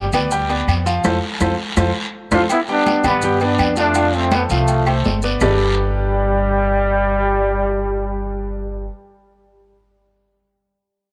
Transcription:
0.12 0.64 D2 loud
0.12 0.29 B3 medium
0.12 0.29 B4 medium
0.12 0.29 D5 medium
0.12 high conga soft
0.12 low conga medium
0.12 low agogo loud
0.12 short guiro medium
0.12 claves medium
0.12 maracas medium
0.31 0.47 G3 medium
0.31 0.47 G4 medium
0.31 0.47 G5 medium
0.31 high conga soft
0.31 long guiro medium
0.31 maracas medium
0.49 0.80 B3 medium
0.49 0.80 B4 medium
0.49 0.80 D5 medium
0.49 high conga soft
0.49 low agogo medium
0.49 maracas soft
0.67 1.02 F2 loud
0.67 high conga soft
0.67 low agogo loud
0.67 short guiro medium
0.67 claves medium
0.67 maracas soft
0.86 1.01 F3 medium
0.86 1.01 F4 medium
0.86 1.02 F5 medium
0.86 short guiro medium
0.86 maracas medium
1.04 1.18 F2 loud
1.04 1.16 F4 loud
1.04 1.16 A4 loud
1.04 1.16 C5 loud
1.04 high conga loud
1.04 high timbale loud
1.04 long guiro loud
1.04 claves loud
1.04 maracas loud
1.40 1.54 F2 loud
1.40 1.53 F4 medium
1.40 1.53 A4 medium
1.40 1.53 C5 loud
1.40 high conga loud
1.40 high timbale loud
1.40 claves medium
1.40 maracas loud
1.76 1.90 F2 loud
1.76 1.89 F4 loud
1.76 1.89 A4 medium
1.76 1.89 C5 loud
1.76 high conga loud
1.76 high timbale loud
1.76 long guiro loud
1.76 claves loud
1.76 maracas loud
2.31 2.45 F2 loud
2.31 2.40 D4 medium
2.31 2.44 F4 medium
2.31 2.41 F4 loud
2.31 2.44 A4 loud
2.31 2.44 C5 loud
2.31 high conga loud
2.31 high timbale loud
2.31 long guiro loud
2.31 claves loud
2.31 maracas loud
2.50 2.59 B3 medium
2.50 2.60 E4 loud
2.50 high conga soft
2.50 low agogo loud
2.50 long guiro medium
2.50 claves medium
2.50 maracas medium
2.68 2.98 G3 medium
2.68 3.03 B3 medium
2.68 3.03 D4 loud
2.68 2.99 G4 medium
2.68 2.99 G5 medium
2.68 high conga soft
2.68 maracas soft
2.86 high conga loud
2.86 low agogo medium
2.86 short guiro medium
2.86 maracas soft
3.04 3.55 G2 loud
3.04 3.40 G3 medium
3.04 3.20 B3 medium
3.04 3.40 B3 loud
3.04 3.20 B4 medium
3.04 3.20 D5 medium
3.04 high conga soft
3.04 low conga medium
3.04 low agogo loud
3.04 short guiro medium
3.04 claves medium
3.04 maracas medium
3.22 3.38 G3 medium
3.22 3.39 G4 medium
3.22 3.39 G5 medium
3.22 high conga soft
3.22 low conga medium
3.22 long guiro medium
3.22 maracas medium
3.40 3.71 B3 medium
3.40 3.78 B3 medium
3.40 3.77 D4 medium
3.40 3.72 B4 medium
3.40 3.72 D5 medium
3.40 high conga soft
3.40 low agogo medium
3.40 maracas soft
3.58 4.44 F2 loud
3.58 high conga soft
3.58 low agogo loud
3.58 short guiro medium
3.58 claves medium
3.58 maracas soft
3.76 3.92 F3 loud
3.76 4.12 A3 medium
3.76 4.12 D4 loud
3.76 3.92 F4 medium
3.76 3.93 F5 medium
3.76 short guiro medium
3.76 maracas medium
3.94 4.25 F3 medium
3.94 4.25 F4 medium
3.94 4.25 F5 loud
3.94 high conga soft
3.94 low agogo medium
3.94 long guiro medium
3.94 maracas medium
4.13 4.33 A3 medium
4.13 4.33 C4 loud
4.13 high conga soft
4.13 maracas soft
4.31 4.42 F3 medium
4.31 4.47 A3 medium
4.31 4.41 B3 loud
4.31 4.47 A4 medium
4.31 4.48 C5 medium
4.31 high conga loud
4.31 low agogo loud
4.31 short guiro medium
4.31 claves medium
4.31 maracas soft
4.50 5.01 C2 loud
4.50 4.81 F3 medium
4.50 5.02 F3 medium
4.50 5.02 A3 medium
4.50 4.81 F4 medium
4.50 4.81 F5 medium
4.50 high conga soft
4.50 short guiro medium
4.50 maracas medium
4.68 high conga soft
4.68 low agogo medium
4.68 long guiro medium
4.68 maracas medium
4.86 5.17 A3 medium
4.86 5.17 A4 medium
4.86 5.17 C5 medium
4.86 high conga soft
4.86 low agogo loud
4.86 claves medium
4.86 maracas soft
5.04 5.37 G1 medium
5.04 high conga medium
5.04 low timbale medium
5.04 short guiro medium
5.04 maracas soft
5.22 5.39 B3 medium
5.22 5.39 B4 medium
5.22 5.39 D5 medium
5.22 high conga soft
5.22 short guiro medium
5.22 maracas medium
5.40 8.86 G1 medium
5.40 8.86 G3 loud
5.40 8.88 G3 loud
5.40 8.87 D4 medium
5.40 8.87 G4 medium
5.40 8.87 A4 medium
5.40 8.88 B4 medium
5.40 8.87 D5 loud
5.40 low conga loud
5.40 low timbale loud
5.40 long guiro loud
5.40 claves loud
5.40 maracas medium

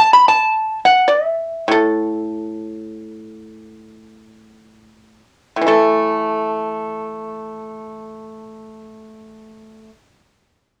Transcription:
0.00 0.11 A5 medium
0.13 0.28 B5 medium
0.28 0.78 A5 medium
0.85 1.08 F#5 medium
1.08 1.26 D5 soft
1.26 1.66 E5 soft
1.68 5.21 A2 soft
1.68 4.06 A4 soft
5.56 9.80 A2 soft
5.61 9.85 E3 soft
5.67 9.90 A3 soft
5.67 9.87 A4 soft

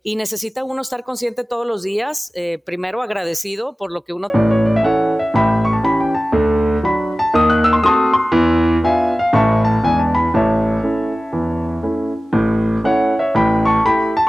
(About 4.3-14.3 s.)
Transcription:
4.34 4.76 A1 medium
4.34 4.76 A2 medium
4.34 4.49 D5 medium
4.51 4.65 C#5 medium
4.66 4.74 D5 medium
4.76 4.85 E5 medium
4.83 5.11 E3 soft
4.83 5.11 C#4 soft
4.83 5.11 E4 soft
4.83 5.15 A4 medium
4.83 5.16 C#5 medium
4.83 5.12 F#5 medium
5.19 5.32 E5 medium
5.34 5.76 A1 medium
5.34 5.76 A2 medium
5.34 5.63 E5 medium
5.34 5.63 G5 medium
5.34 5.60 B5 medium
5.65 5.74 C#6 medium
5.73 5.83 A5 medium
5.83 6.11 E3 soft
5.83 6.11 C#4 soft
5.83 6.11 G4 soft
5.83 5.99 B5 medium
6.00 6.15 G5 soft
6.14 6.31 A5 medium
6.32 6.75 D2 medium
6.32 6.76 D3 medium
6.83 7.11 F#3 soft
6.83 7.11 D4 soft
6.83 7.11 F#4 soft
6.83 7.13 B5 medium
7.19 7.32 A5 medium
7.34 7.76 D#2 medium
7.34 7.76 D#3 medium
7.34 7.49 D#6 medium
7.50 7.64 F#6 medium
7.64 7.74 E6 loud
7.73 7.83 C6 medium
7.83 8.10 A3 soft
7.83 8.11 C4 soft
7.83 8.12 F#4 soft
7.83 8.13 A5 medium
7.83 8.12 C6 medium
7.83 8.09 D#6 medium
8.13 8.30 C6 medium
8.32 8.75 E2 medium
8.32 8.75 E3 medium
8.83 9.11 B3 soft
8.83 9.11 D4 soft
8.83 9.12 F4 soft
8.83 9.15 E5 medium
8.83 9.15 F5 medium
8.83 9.12 G#5 medium
9.19 9.32 F5 medium
9.33 9.76 A1 medium
9.33 9.76 A2 medium
9.33 9.61 A3 soft
9.33 9.61 C#4 soft
9.33 9.62 E4 soft
9.33 9.62 E5 medium
9.33 9.63 A5 medium
9.33 9.59 C#6 medium
9.65 9.81 A5 medium
9.83 10.26 E2 medium
9.83 10.26 E3 medium
9.83 10.11 G#3 soft
9.83 10.11 D4 soft
9.83 10.12 E4 soft
9.83 9.99 G#5 medium
10.00 10.14 A5 medium
10.15 10.31 B5 medium
10.34 10.76 A1 medium
10.34 10.76 A2 medium
10.34 11.81 C#5 medium
10.34 11.81 E5 medium
10.34 11.62 A5 medium
10.83 11.11 A3 soft
10.83 11.11 C#4 soft
10.83 11.11 E4 soft
11.33 11.76 E2 soft
11.33 11.75 E3 soft
11.83 12.11 A3 soft
11.83 12.11 C#4 soft
11.83 12.11 E4 soft
12.33 12.76 A1 medium
12.33 12.76 A2 medium
12.84 13.11 A3 soft
12.84 13.12 C#4 soft
12.84 13.12 E4 soft
12.84 13.16 C#5 medium
12.84 13.13 F#5 medium
13.19 13.34 C#5 medium
13.19 13.32 E5 medium
13.35 13.77 A1 medium
13.35 13.77 A2 medium
13.35 13.63 G5 medium
13.35 13.61 B5 medium
13.65 13.84 A5 medium
13.65 13.81 C#6 medium
13.85 14.12 A3 soft
13.85 14.12 E4 soft
13.85 14.13 G4 soft
13.85 14.13 G5 medium
13.85 14.10 B5 medium
14.17 14.25 A5 medium

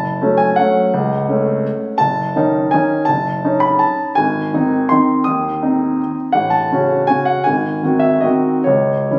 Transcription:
0.00 0.21 F#1 soft
0.00 0.39 A5 medium
0.21 0.55 F#3 soft
0.21 0.55 A3 soft
0.21 0.55 C#4 soft
0.37 0.57 G#5 medium
0.56 0.91 F#3 soft
0.56 0.91 A3 soft
0.56 0.91 C#4 soft
0.56 1.99 F#5 medium
0.94 1.28 C#2 medium
1.28 1.96 A3 soft
1.28 1.96 C#4 soft
1.98 2.35 F#1 soft
1.98 2.72 A5 medium
2.36 2.69 D#3 soft
2.36 2.70 C#4 soft
2.36 2.70 D#4 soft
2.71 3.05 D#3 soft
2.71 3.06 C#4 soft
2.71 3.06 D#4 soft
2.71 3.08 G#5 medium
3.05 3.43 F#1 soft
3.05 3.61 A5 medium
3.45 4.14 C#4 soft
3.45 4.14 D#4 soft
3.60 3.80 B5 medium
3.79 4.16 A5 medium
4.15 4.53 G#1 soft
4.15 4.90 G#5 medium
4.54 4.87 D#3 soft
4.54 4.87 C4 soft
4.54 4.87 D#4 soft
4.89 5.23 D#3 soft
4.89 5.23 C4 soft
4.89 5.23 D#4 soft
4.89 5.25 C6 medium
5.24 5.61 D#2 soft
5.24 6.16 D#6 medium
5.62 6.31 C4 soft
5.62 6.32 D#4 soft
6.32 6.71 A1 soft
6.32 6.52 F#5 medium
6.50 7.08 A5 medium
6.72 7.06 C#3 soft
6.72 7.06 C#4 soft
6.72 7.06 F#4 soft
7.07 7.43 C#3 soft
7.07 7.43 C#4 soft
7.07 7.43 F#4 soft
7.07 7.27 G#5 medium
7.25 7.45 F#5 medium
7.44 7.82 G#1 soft
7.44 8.01 G#5 medium
7.83 8.19 D#3 soft
7.83 8.19 C4 soft
7.83 8.20 F#4 soft
8.00 8.21 E5 medium
8.21 8.62 D#3 soft
8.21 8.62 C4 soft
8.21 8.63 F#4 soft
8.21 8.65 D#5 soft
8.64 9.09 C#2 soft
8.64 9.19 C#5 medium
9.11 9.19 E3 soft
9.11 9.19 C#4 soft
9.11 9.19 E4 soft

